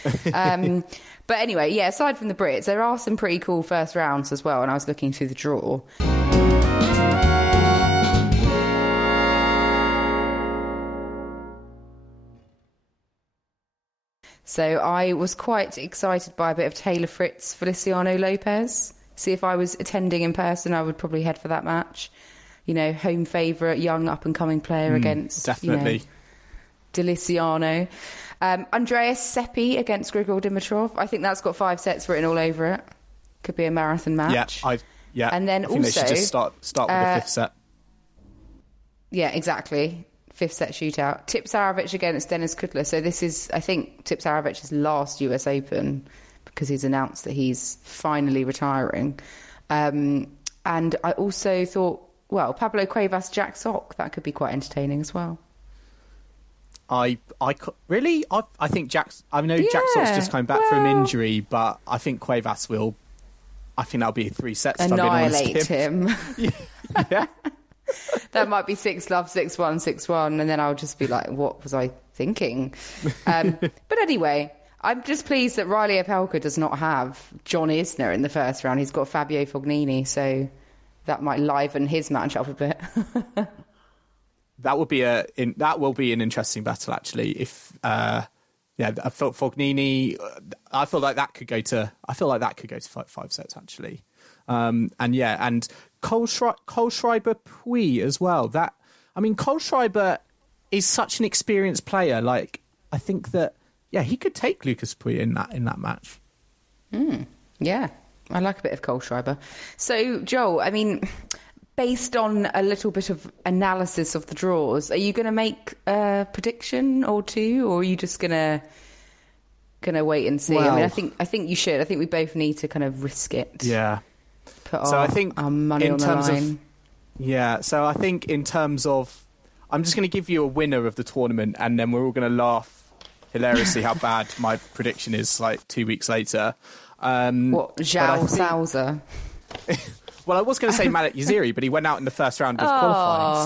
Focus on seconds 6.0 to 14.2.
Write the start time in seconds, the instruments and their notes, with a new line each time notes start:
6.02 upright bass C2, steel-string acoustic guitar C3 F#3 A#3 D#4, trombone section D#3 F#3 C4, trumpet section A#3 D#4 F#4 C5, kick
6.21 trombone section F#3 A#3 C#4, trumpet section A#3 D#4 F#4 C#5
6.31 upright bass A#1, steel-string acoustic guitar C3 F#3 A#3 D#4, grand piano F#3 A#3 C4 D#4 F#4, kick, hi-hat pedal, ride
6.50 kick, ride
6.62 upright bass F#1, steel-string acoustic guitar C3 F#3 A#3 D#4, trombone section F#3 A#3 D#4, trumpet section C4 F#4 A#4 D#5, kick, ride
6.81 trombone section F#3 A#3 F4, trumpet section D#4 A#4 C5 F5, snare, ride
6.92 upright bass F#2, steel-string acoustic guitar C3 F#3 A#3 D#4, hi-hat pedal
7.11 trombone section A#3 C#4 F#4, trumpet section C#4 A#4 F5 F#5, ride
7.22 upright bass D#2, steel-string acoustic guitar D#3 G#3 C#4 F#4, kick, ride
7.52 upright bass F2, steel-string acoustic guitar D#3 G#3 C#4 F#4, grand piano F#3 A#3 C#4 F4 G#4, kick, hi-hat pedal, ride
7.63 snare
7.73 snare
7.82 upright bass F#2, steel-string acoustic guitar D#3 G#3 C#4 F#4
8.02 snare
8.13 upright bass G#2, steel-string acoustic guitar D#3 G#3 C#4 F#4, snare, hi-hat pedal
8.32 kick, crash
8.38 grand piano A#2 A#3, steel-string acoustic guitar A#3
8.43 upright bass A#1, trombone section A#2 F3 G#3 C#4, grand piano C#4, steel-string acoustic guitar C#4, trumpet section G#4 C#5 F5 A#5, kick, crash
8.47 grand piano G#4 C#5
8.53 steel-string acoustic guitar G#4
8.74 grand piano D#5
8.82 grand piano G#5
8.90 grand piano C6
8.99 grand piano D#6
9.09 grand piano G#6
9.20 grand piano C7
9.32 grand piano D#7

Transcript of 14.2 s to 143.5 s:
so I was quite excited by a bit of Taylor Fritz, Feliciano Lopez. See if I was attending in person, I would probably head for that match. You know, home favourite, young up and coming player against you know, Definitely. Deliciano. Um, Andreas Seppi against Grigor Dimitrov. I think that's got five sets written all over it. Could be a marathon match. Yeah, I yeah. And then I think they should also, just start start with uh, the fifth set. Yeah, exactly. Fifth set shootout. Tipsarevic against Denis Kudla. So this is, I think, Tipsarevic's last US Open because he's announced that he's finally retiring. Um, and I also thought, well, Pablo Cuevas, Jack Sock, that could be quite entertaining as well. I I really I I think Jack's I know Jack Sock's just coming back from injury, but I think Cuevas will. I think that'll be three sets. if I'm being honest, Annihilate him. yeah. that might be six love, six one, six one, and then I'll just be like, what was I thinking? Um, but anyway, I'm just pleased that Reilly Opelka does not have John Isner in the first round. He's got Fabio Fognini, so that might liven his match up a bit. That would be a in, that will be an interesting battle actually. If uh, yeah, I felt Fognini. uh, I feel like that could go to. I feel like that could go to five, five sets actually. Um, and yeah, and Cole, Schre- Cole Schreiber Pouille as well. That I mean, Kohlschreiber is such an experienced player. Like I think that yeah, he could take Lucas Pouille in that in that match. yeah, I like a bit of Kohlschreiber. So, Joel, I mean, based on a little bit of analysis of the draws, are you going to make a prediction or two, or are you just going to going to wait and see? I mean, I think I think you should. I think we both need to kind of risk it. Yeah. Put So our, I think our money in on the terms of- Yeah, so I think in terms of, I'm just going to give you a winner of the tournament, and then we're all going to laugh hilariously how bad my prediction is. Like two weeks later, Um, What, João Sousa? Well, I was going to say Malek Jaziri, but he went out in the first round of Oh, qualifying.